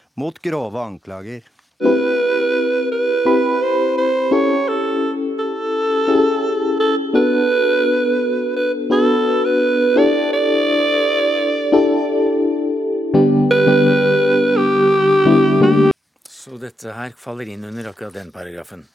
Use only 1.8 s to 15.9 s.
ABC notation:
X:1
M:4/4
L:1/16
Q:1/4=85
K:Glyd
V:1 name="Alto saxophone"
B6 B4 =c2 c2 ^c2 | A2 z2 A8 A2 B2- | B6 B2 A3 B3 d2 | d12 z4 |
z2 B6 G6 G2 |]
V:2 name="FM electric piano"
[=CEGB]6- [CEGB] z [CEGb]6 [^CEGA]2- | [CEGA]4- [CEGA] z3 [CEG^GA]6 [B,DFA]2- | [B,DFA]4- [B,DFA] z3 [B,DFB]6 [DEGA]2- | [DEGA]4- [DEGA] z3 [DEGA]6- [DEGA] z |
[D,G,B,DG]3 [D,G,B,DG]6- [D,G,B,DG] z2 [D,G,B,DE]2 [D,G,A,_B,DG]2 |]